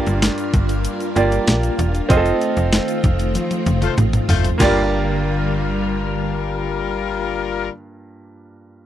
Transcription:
Already playing: G2 G3 A#3 D4 F4 G4 D5
0.07 G1, closed hi-hat, shaker
0.22 snare, closed hi-hat, tambourine, shaker
0.38 closed hi-hat, shaker
0.54 G1, kick, closed hi-hat, shaker
0.69 closed hi-hat, shaker
0.85 closed hi-hat, shaker
1.00 closed hi-hat, shaker
1.16 G1 A#3 F4 G4 D5, closed hi-hat, shaker
1.32 closed hi-hat, shaker
1.47 A#1, snare, closed hi-hat, tambourine, shaker
1.63 closed hi-hat, shaker
1.79 E1, closed hi-hat, shaker
1.95 closed hi-hat, shaker
2.09 F1 D#3 A3 C4 F4 G#4 D#5, kick, closed hi-hat, shaker
2.17 A4
2.26 closed hi-hat, shaker
2.41 closed hi-hat, shaker
2.57 F1, closed hi-hat, shaker
2.73 snare, closed hi-hat, tambourine, shaker
2.88 closed hi-hat, shaker
3.03 F1, kick, closed hi-hat, shaker
3.19 closed hi-hat, shaker
3.35 closed hi-hat, high tom, shaker
3.51 closed hi-hat, high tom, shaker
3.66 F1, closed hi-hat, mid tom, shaker
3.82 A3 F4 C5, closed hi-hat, mid tom, shaker
3.98 A1, closed hi-hat, mid tom, shaker
4.13 closed hi-hat, mid tom, shaker
4.29 F#1 A3 F4 C5, floor tom, open hi-hat, shaker
4.44 closed hi-hat, floor tom, shaker
4.58 G1 G2 D3 G3 A#3 F4 G4 A#4, kick, snare, crash, shaker
4.63 D5

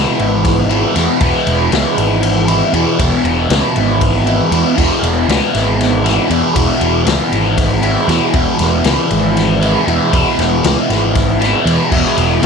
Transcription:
Already playing: E2 B2 E3 G#3 B3 E4
0.19 G#1, ride
0.45 kick, snare, ride
0.69 E3 G#3 B3 E4, ride
0.94 E2 B2 E3 G#3 B3 E4, snare, ride
1.20 E1 E2 B2 E3 G#3 B3 E4, kick, ride
1.47 E1, ride
1.72 C#2 E3 G#3 B3 E4, snare, ride
1.98 G#1, ride
2.23 ride
2.48 E3 G#3 B3 E4, ride
2.73 E2 B2 E3 G#3 B3 E4, ride
2.99 E1 E2 B2 E3 G#3 B3 E4, kick, ride
3.25 E1, ride
3.49 C#2 E3 G#3 B3 E4, snare, ride
3.76 G#1, ride
4.01 kick, ride
4.26 E3 G#3 B3 E4, ride
4.51 E2 B2 E3 G#3 B3 E4, ride
4.76 E1 E2 B2 E3 G#3 B3 E4, kick, crash
5.03 E1, ride
5.28 C#2 E3 G#3 B3 E4, snare, ride
5.55 G#1, snare, ride
5.81 snare, ride
6.04 E3 G#3 B3 E4, snare, ride
6.28 E2 B2 E3 G#3 B3 E4, ride
6.54 E1 E2 B2 E3 G#3 B3 E4, kick, ride
6.81 E1, ride
7.05 C#2 E3 G#3 B3 E4, snare, ride
7.32 G#1, ride
7.58 kick, snare, ride
7.82 E3 G#3 B3 E4, ride
8.08 E2 B2 E3 G#3 B3 E4, snare, ride
8.34 E1 E2 B2 E3 G#3 B3 E4, kick, ride
8.59 E1, snare, ride
8.84 C#2 E3 G#3 B3 E4, snare, ride
9.11 G#1, ride
9.37 snare, ride
9.62 E3 G#3 B3 E4, ride
9.86 E2 B2 E3 G#3 B3 E4, ride
10.12 E1 E2 B2 E3 G#3 B3 E4, kick, ride
10.39 E1, snare, ride
10.63 C#2 E3 G#3 B3 E4, snare, ride
10.90 G#1, snare, ride
11.15 kick, snare, ride
11.40 E3 G#3 B3 E4, snare, ride
11.64 E2 B2 E3 G#3 B3 E4, ride
11.90 E1 E2 B2 E3 G#3 B3 E4, kick, crash
12.18 E1, ride
12.40 E3 G#3 B3

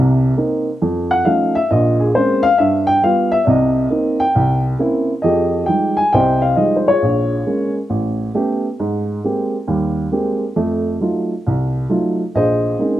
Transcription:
Already playing: C2 C3
0.37 A#3 C4 D#4
0.82 F2
1.11 F#5
1.25 F3 A3 C#4 D#4 F5
1.55 E5
1.71 A#1 A#2 D#5
2.00 G#4
2.15 G#3 A#3 C4 C#4 C5
2.43 F5
2.58 G2 E5
2.87 G5
3.02 G3 B3 F4 F5
3.32 E5
3.45 C2 C3 D5
3.49 D#5
3.90 A#3 C4 D#4
4.20 G5
4.35 C2
4.79 A#3 C4 C#4 E4
5.22 F2 F3 G4 G#4 D#5
5.66 F3 G3 G#3 D#4 G5
5.97 G#5
6.13 C2 C3 C5 D#5 G5
6.42 F5
6.56 F3 G3 G#3 D#4 D#5
6.76 C5
6.88 F4 G#4 C#5
7.02 A#1
7.46 G#3 A#3 C#4
7.90 A1
8.34 A3 B3 C#4 G4
8.80 G#2
9.24 G#3 A#3 C4 G4
9.67 D#2 G3
10.12 G#3 A#3 C4 G4
10.56 F2 A3
11.01 F#3 A3 D#4 F4
11.47 C2
11.89 F#3 A3 D#4 F4
12.35 A#1 G#4 C5 D#5
12.79 G#3 A#3 C4 C#4 D#4

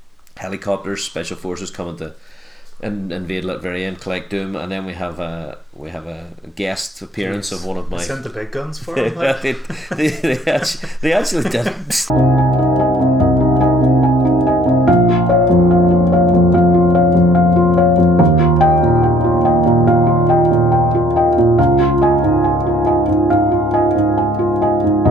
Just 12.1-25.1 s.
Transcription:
Already playing: C2 D#4 D#5 G#5
12.16 C3
12.38 G#5
12.58 D#4
12.79 D#5 G#5
12.99 C3
13.20 C2 D#5
13.40 D#4
13.60 D#4 D#5 G#5
13.81 C3
14.03 G#5
14.25 D#4
14.46 D#5 G#5
14.66 C3
14.87 A#1 F5
15.08 F4
15.29 C#5 F5
15.50 F2
15.71 F5
15.91 F4
16.12 C#5 F5
16.34 F2
16.54 F2 F5
16.74 F4
16.95 C#5 F5
17.15 F2
17.35 F5
17.56 F4
17.77 C#5 F5
17.98 F2
18.19 D#2 F5
18.39 F4
18.61 D#5 G5
18.82 A#2
19.03 G5
19.24 F4
19.45 D#5 G5
19.66 A#2
19.87 A#2 F5
20.07 F4
20.29 D#5 G5
20.51 A#2
20.72 G5
20.95 F4
21.16 D#5 G5
21.38 A#2
21.58 C#2 F5
21.80 F4
22.01 D#5 G#5
22.23 G#2
22.44 G#5
22.67 F4
22.86 D#5 G#5
23.08 G#2
23.30 G#2 F5
23.52 F4
23.74 D#5 G#5
23.96 G#2
24.18 G#5
24.39 F4
24.62 D#5 G#5
24.84 G#2
25.05 C2 D#5

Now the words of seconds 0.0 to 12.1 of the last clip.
helicopters, special forces coming to in, invade Latveria and collect Doom, and then we have a we have a guest appearance of one of my. They my. sent the big guns for him. like. they, they, they, actually, they actually didn't.